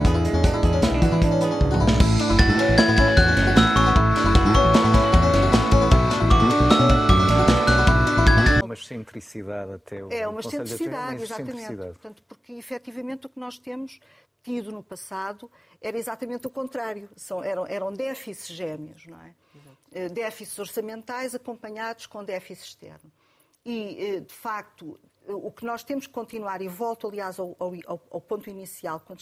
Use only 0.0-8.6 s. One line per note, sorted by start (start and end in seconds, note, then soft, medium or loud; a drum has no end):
0.00 1.03 D3 medium
0.04 0.27 E2 medium
0.04 1.61 E2 medium
0.04 0.14 B3 medium
0.04 0.63 G#4 medium
0.04 kick loud
0.04 closed hi-hat medium
0.14 0.34 E4 medium
0.24 1.99 G#3 medium
0.24 closed hi-hat medium
0.33 0.48 E2 medium
0.33 0.44 C#4 medium
0.43 0.83 D4 medium
0.43 0.53 F#4 medium
0.43 kick loud
0.43 closed hi-hat medium
0.54 0.73 E4 medium
0.63 0.78 E2 medium
0.63 1.42 G#4 medium
0.63 kick medium
0.63 closed hi-hat medium
0.73 0.83 C#4 medium
0.82 0.90 B1 medium
0.82 0.94 B3 medium
0.82 1.03 E4 medium
0.82 snare medium
0.82 closed hi-hat medium
0.91 0.99 B1 medium
0.91 1.23 D4 soft
1.02 1.10 E3 medium
1.02 1.98 E3 medium
1.02 1.12 F#4 medium
1.02 kick medium
1.02 closed hi-hat medium
1.12 1.50 E3 medium
1.12 1.32 E4 medium
1.22 1.99 D4 medium
1.22 kick medium
1.22 closed hi-hat medium
1.31 1.41 C#4 medium
1.41 1.51 B3 medium
1.41 1.99 G#4 medium
1.41 closed hi-hat soft
1.51 1.71 C#4 medium
1.61 1.79 C#2 medium
1.61 1.81 F#2 medium
1.61 kick medium
1.71 1.81 F#4 medium
1.71 mid tom medium
1.80 1.98 B1 medium
1.80 2.01 G#2 medium
1.80 1.99 E4 medium
1.87 snare medium
2.00 2.16 A1 loud
2.00 3.18 A2 medium
2.00 2.20 E4 medium
2.00 kick loud
2.00 crash loud
2.19 2.30 D4 medium
2.19 ride medium
2.29 2.50 F#1 medium
2.29 2.49 E4 medium
2.39 2.98 F#4 medium
2.39 2.79 A6 loud
2.39 kick loud
2.39 snare soft
2.39 ride loud
2.48 2.56 A2 medium
2.48 2.59 A4 medium
2.58 3.93 E3 medium
2.58 2.79 C#4 medium
2.58 ride medium
2.69 2.76 A1 loud
2.78 4.74 A3 medium
2.78 2.88 E4 medium
2.78 2.95 G#6 loud
2.78 snare loud
2.78 ride medium
2.88 3.03 A2 medium
2.88 2.98 B3 medium
2.97 3.18 C#4 medium
2.97 3.08 E4 medium
2.97 3.06 G#6 medium
2.97 kick medium
2.97 ride medium
3.08 3.96 F#4 medium
3.17 3.57 E2 medium
3.17 3.33 E2 loud
3.17 3.27 F#4 medium
3.17 3.58 F#6 loud
3.17 kick medium
3.17 snare soft
3.17 ride medium
3.28 3.47 C#4 medium
3.37 3.52 F#1 loud
3.37 3.94 C#4 medium
3.37 snare soft
3.37 ride medium
3.47 3.57 F#4 medium
3.56 3.64 A1 medium
3.56 3.94 A2 medium
3.56 3.76 B3 medium
3.56 3.77 E6 medium
3.56 snare loud
3.56 ride loud
3.76 3.91 A1 loud
3.76 3.86 C#4 medium
3.76 4.54 C#6 medium
3.76 ride medium
3.86 3.96 B3 medium
3.95 4.11 A1 medium
3.95 5.13 A2 medium
3.95 4.16 E4 medium
3.95 kick loud
3.95 ride loud
4.16 4.26 D4 medium
4.16 snare soft
4.16 ride medium
4.24 4.46 F#1 medium
4.24 4.45 E4 medium
4.35 4.93 F#4 medium
4.35 kick loud
4.35 snare soft
4.35 ride loud
4.45 4.52 A2 medium
4.45 4.55 A4 medium
4.54 5.89 E3 medium
4.54 4.74 C#4 medium
4.54 5.68 C#6 medium
4.54 kick medium
4.54 ride medium
4.64 4.72 A1 medium
4.74 5.95 A3 medium
4.74 4.84 E4 medium
4.74 snare loud
4.74 ride loud
4.84 4.99 A2 medium
4.84 4.94 B3 medium
4.93 5.13 C#4 medium
4.93 5.04 E4 medium
4.93 kick medium
4.93 snare soft
4.93 ride medium
5.04 5.92 F#4 medium
5.12 5.52 E2 medium
5.12 5.29 E2 medium
5.12 5.23 F#4 medium
5.12 kick loud
5.12 ride medium
5.22 5.42 C#4 medium
5.33 5.48 F#1 medium
5.33 5.90 C#4 medium
5.33 snare soft
5.33 ride medium
5.43 5.52 F#4 medium
5.52 5.60 A1 medium
5.52 5.92 A2 medium
5.52 5.72 B3 medium
5.52 snare loud
5.52 ride medium
5.72 5.87 A1 loud
5.72 5.82 C#4 medium
5.72 kick medium
5.72 ride medium
5.82 5.92 B3 medium
5.91 6.07 B1 loud
5.91 6.51 B2 medium
5.91 6.11 E4 loud
5.91 kick loud
5.91 ride loud
6.10 6.21 D4 medium
6.10 snare soft
6.10 ride medium
6.20 6.43 A1 medium
6.20 6.40 E4 medium
6.30 6.90 F#4 medium
6.30 6.67 D6 medium
6.30 kick loud
6.30 ride loud
6.40 6.49 B2 medium
6.40 6.50 A4 medium
6.50 8.47 D3 medium
6.50 6.70 D4 medium
6.50 ride medium
6.60 6.68 B1 loud
6.70 7.91 A3 medium
6.70 6.80 F#4 medium
6.70 7.11 E6 medium
6.70 snare loud
6.70 ride loud
6.79 6.95 B2 medium
6.79 6.89 C#4 medium
6.89 7.09 D4 medium
6.89 8.27 F#4 medium
6.89 kick medium
6.89 ride medium
7.09 7.24 F#2 medium
7.09 7.49 F#2 medium
7.09 7.19 F#4 medium
7.09 7.70 D6 medium
7.09 kick loud
7.09 ride loud
7.19 7.39 D4 medium
7.28 7.43 A1 medium
7.28 7.86 D4 medium
7.28 snare soft
7.28 ride medium
7.38 7.48 F#4 medium
7.47 7.55 B1 medium
7.47 7.86 B2 medium
7.47 7.68 B3 medium
7.47 snare loud
7.47 ride loud
7.67 7.83 B1 loud
7.67 7.78 C#4 medium
7.67 8.04 F#6 loud
7.67 snare soft
7.67 ride medium
7.78 7.88 B3 medium
7.87 8.03 B1 medium
7.87 8.47 B2 medium
7.87 8.07 E4 loud
7.87 kick loud
7.87 ride medium
8.07 8.17 D4 medium
8.07 ride medium
8.17 8.38 A1 medium
8.17 8.37 E4 medium
8.26 8.38 E4 medium
8.26 8.47 G#6 loud
8.26 kick loud
8.26 ride loud
8.37 8.44 B2 medium
8.37 8.61 F#4 medium
8.37 8.47 A4 medium
8.46 8.61 D3 medium
8.46 8.61 D4 medium
8.46 8.61 A6 loud
8.46 kick medium
8.46 ride medium
8.56 8.61 B1 loud